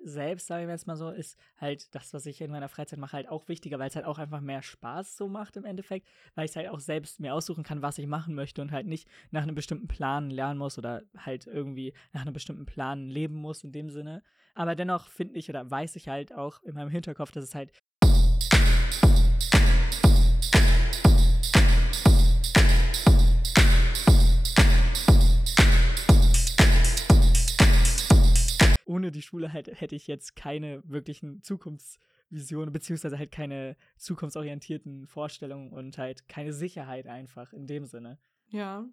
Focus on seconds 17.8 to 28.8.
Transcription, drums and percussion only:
18.02 kick loud
18.02 tambourine medium
18.15 tambourine soft
18.41 tambourine medium
18.52 kick loud
18.52 clap loud
18.52 tambourine medium
18.66 tambourine soft
18.92 tambourine medium
19.03 kick loud
19.03 tambourine medium
19.16 tambourine soft
19.41 tambourine medium
19.54 kick loud
19.54 clap loud
19.54 tambourine medium
19.66 tambourine soft
19.92 tambourine medium
20.03 kick loud
20.03 tambourine medium
20.16 tambourine soft
20.42 tambourine medium
20.54 kick loud
20.54 clap loud
20.54 tambourine medium
20.68 tambourine soft
20.93 tambourine medium
21.04 kick loud
21.04 tambourine medium
21.18 tambourine soft
21.43 tambourine medium
21.55 kick loud
21.55 clap loud
21.55 tambourine medium
21.68 tambourine soft
21.93 tambourine medium
22.05 kick loud
22.05 tambourine medium
22.19 tambourine soft
22.44 tambourine medium
22.56 kick loud
22.56 clap loud
22.56 tambourine medium
22.69 tambourine soft
22.94 tambourine medium
23.06 kick loud
23.06 tambourine medium
23.19 tambourine soft
23.45 tambourine medium
23.57 kick loud
23.57 clap loud
23.57 tambourine medium
23.70 tambourine soft
23.95 tambourine medium
24.07 kick loud
24.07 tambourine medium
24.20 tambourine soft
24.45 tambourine medium
24.58 kick loud
24.58 clap loud
24.58 tambourine medium
24.70 tambourine soft
24.95 tambourine medium
25.08 kick loud
25.08 tambourine medium
25.21 tambourine soft
25.46 tambourine medium
25.59 kick loud
25.59 clap loud
25.59 tambourine medium
25.72 tambourine soft
25.97 tambourine medium
26.09 kick loud
26.09 closed hi-hat medium
26.09 tambourine medium
26.22 tambourine soft
26.34 open hi-hat loud
26.47 closed hi-hat soft
26.47 tambourine medium
26.59 kick loud
26.59 clap loud
26.59 closed hi-hat medium
26.59 tambourine medium
26.72 tambourine soft
26.85 open hi-hat medium
26.97 closed hi-hat soft
26.97 tambourine medium
27.10 kick loud
27.10 closed hi-hat medium
27.10 tambourine medium
27.22 tambourine soft
27.35 open hi-hat loud
27.48 closed hi-hat soft
27.48 tambourine medium
27.60 kick loud
27.60 clap loud
27.60 closed hi-hat medium
27.60 tambourine medium
27.73 tambourine soft
27.85 open hi-hat medium
27.98 closed hi-hat soft
27.98 tambourine medium
28.10 kick loud
28.10 closed hi-hat medium
28.10 tambourine medium
28.24 tambourine soft
28.36 open hi-hat medium
28.48 closed hi-hat soft
28.48 tambourine medium
28.61 kick loud
28.61 clap loud
28.61 closed hi-hat medium
28.61 tambourine medium

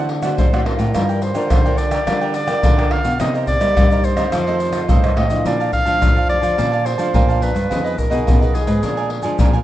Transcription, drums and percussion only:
0.09 pandeiro medium
0.23 pandeiro medium
0.23 tamborim medium
0.23 shaker medium
0.38 pandeiro medium
0.38 shaker medium
0.38 surdo medium
0.54 pandeiro soft
0.54 tamborim medium
0.54 shaker soft
0.66 pandeiro medium
0.66 tamborim medium
0.79 pandeiro medium
0.79 shaker medium
0.95 pandeiro medium
0.95 tamborim medium
0.95 shaker medium
0.95 surdo medium
1.09 pandeiro soft
1.09 shaker soft
1.22 pandeiro medium
1.22 shaker medium
1.35 pandeiro soft
1.35 tamborim medium
1.35 shaker medium
1.50 pandeiro medium
1.50 tamborim medium
1.50 shaker medium
1.50 surdo loud
1.66 pandeiro soft
1.66 shaker soft
1.78 pandeiro medium
1.78 shaker medium
1.91 pandeiro medium
1.91 tamborim medium
1.91 shaker medium
2.07 pandeiro medium
2.07 tamborim medium
2.07 shaker medium
2.07 surdo medium
2.21 pandeiro soft
2.21 shaker soft
2.34 pandeiro medium
2.34 shaker medium
2.48 pandeiro medium
2.48 tamborim medium
2.48 shaker medium
2.63 pandeiro medium
2.63 shaker medium
2.63 surdo loud
2.79 pandeiro soft
2.79 tamborim medium
2.79 shaker soft
2.91 pandeiro medium
2.91 tamborim medium
3.04 pandeiro medium
3.04 shaker medium
3.20 pandeiro medium
3.20 tamborim medium
3.20 shaker medium
3.20 surdo medium
3.35 pandeiro soft
3.35 shaker soft
3.47 pandeiro medium
3.47 shaker medium
3.47 surdo medium
3.61 pandeiro soft
3.61 tamborim medium
3.61 shaker medium
3.77 pandeiro medium
3.77 tamborim medium
3.77 shaker medium
3.77 surdo loud
3.91 pandeiro soft
3.91 shaker soft
4.04 pandeiro medium
4.04 shaker medium
4.17 pandeiro medium
4.17 tamborim medium
4.17 shaker medium
4.32 pandeiro medium
4.32 tamborim medium
4.32 shaker medium
4.32 surdo medium
4.47 pandeiro soft
4.47 shaker soft
4.60 pandeiro medium
4.60 shaker medium
4.73 pandeiro medium
4.73 tamborim medium
4.73 shaker medium
4.89 pandeiro medium
4.89 shaker medium
4.89 surdo loud
5.04 pandeiro soft
5.04 tamborim medium
5.04 shaker soft
5.17 pandeiro medium
5.17 tamborim medium
5.30 pandeiro medium
5.30 shaker medium
5.46 pandeiro medium
5.46 shaker medium
5.46 surdo medium
5.61 pandeiro soft
5.61 shaker soft
5.73 pandeiro medium
5.73 shaker medium
5.73 surdo medium
5.86 pandeiro soft
5.86 shaker medium
6.02 pandeiro medium
6.02 shaker medium
6.02 surdo medium
6.17 pandeiro soft
6.17 shaker soft
6.29 pandeiro medium
6.43 pandeiro medium
6.43 shaker medium
6.59 pandeiro medium
6.59 shaker medium
6.59 surdo medium
6.73 pandeiro soft
6.73 shaker soft
6.86 pandeiro medium
6.86 shaker medium
6.99 pandeiro medium
6.99 shaker medium
7.14 pandeiro medium
7.14 shaker medium
7.14 surdo medium
7.29 pandeiro soft
7.29 shaker soft
7.42 pandeiro medium
7.42 shaker medium
7.56 pandeiro medium
7.56 shaker medium
7.72 pandeiro medium
7.72 shaker medium
7.72 surdo medium
7.86 pandeiro soft
7.86 shaker soft
7.98 pandeiro medium
7.98 shaker medium
7.98 surdo medium
8.12 pandeiro soft
8.12 shaker medium
8.28 pandeiro medium
8.28 shaker medium
8.28 surdo loud
8.42 pandeiro soft
8.42 shaker soft
8.55 pandeiro medium
8.55 shaker medium
8.67 pandeiro medium
8.67 shaker medium
8.83 pandeiro medium
8.83 shaker medium
8.83 surdo medium
8.97 pandeiro soft
8.97 shaker soft
9.10 pandeiro medium
9.22 pandeiro medium
9.22 shaker medium
9.39 pandeiro medium
9.39 shaker medium
9.39 surdo loud
9.53 pandeiro soft
9.53 shaker soft

